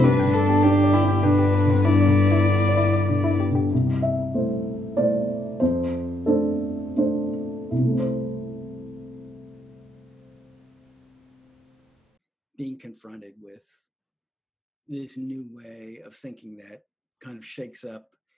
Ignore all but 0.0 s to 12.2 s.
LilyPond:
<<
  \new Staff \with { instrumentName = "Violin" } { \time 3/4 \key c \major \tempo 4 = 93 b'8 a'8 g'4 b'4 | d''2~ d''8 r8 | r2. | r2. |
r2. | r2. | }
  \new Staff \with { instrumentName = "Synth pluck" } { \time 3/4 \key c \major g'16 g''16 r16 g'16 r8 g'16 g''16 g''16 g'16 b'16 b'16 | e'16 d''16 r16 e'16 r8 e'16 d''16 d''16 e'16 g'16 g'16 | r2. | r2. |
r2. | r2. | }
  \new Staff \with { instrumentName = "Analog synth pad" } { \time 3/4 \key c \major << { <b d''>2.~ | <b d''>2. | r2. | r2. |
r2. | r2. | } \\ { d'2. | e'2. | r2. | r2. |
r2. | r2. | } >> }
  \new Staff \with { instrumentName = "Cello" } { \time 3/4 \key c \major d'4. e'8 d'8. c'16 | b2~ b8 r8 | r2. | r2. |
r2. | r2. | }
  \new Staff \with { instrumentName = "Grand piano" } { \time 3/4 \key c \major r2. | r2. | r8 e''4. d''4 | c''4 a'4. r8 |
<c, c a c' e' c''>2.~ | <c, c a c' e' c''>2. | }
  \new Staff \with { instrumentName = "Grand piano" } { \time 3/4 \key c \major \tuplet 3/2 { g,8 d8 b8 d'8 d''8 d'8 d8 b8 d8 } | \tuplet 3/2 { g,8 d8 b8 e'8 d''8 e'8 d8 b8 d8 } | c,4 <a e' c''>4 <a e' c''>4 | f,4 <a d' c''>4 <a d' c''>4 |
r2. | r2. | }
  \new Staff \with { instrumentName = "Double bass" } { \clef bass \time 3/4 \key c \major g,,2.~ | g,,2. | r2. | r2. |
r2. | r2. | }
>>